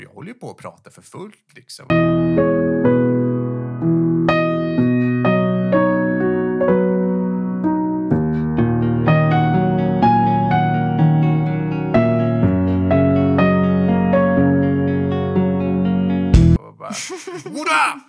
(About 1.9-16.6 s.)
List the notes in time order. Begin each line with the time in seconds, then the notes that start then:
Already playing: E2 B2 D#5
1.90 E3
2.36 G#3 C#5
2.84 B2 B4
3.82 E3
4.29 D#5
4.78 B2
5.25 F#3 D#5
5.72 D#4 C#5
6.20 F#4
6.61 C#5
6.68 F#3 B4
7.64 D#4
8.11 D#2
8.58 A#2 D#3
8.82 A#3
9.06 D#3 C#4 D#5
9.31 F#4 F#5
9.54 F#3
9.78 C#4
10.02 A#2 A#3 G#5
10.27 C#4
10.51 D#3 F#5
10.74 A#3
10.98 D#3 C#4
11.23 F#4
11.47 F#3
11.72 C#4
11.94 A#2 A#3 E5
12.20 C#4
12.43 F#2
12.68 A#3
12.91 C#3 C#4 E5
13.16 F#4
13.38 F#3 D#5
13.64 C#4
13.88 A#3
14.13 C#4 C#5
14.37 F#2 C#3
14.63 A#3
14.88 C#4
15.12 F#4
15.35 F#3
15.60 C#4
15.85 A#3
16.10 C#4
16.34 E1 E3, kick, floor tom, crash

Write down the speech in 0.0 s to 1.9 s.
Jag håller ju på att prata för fullt liksom.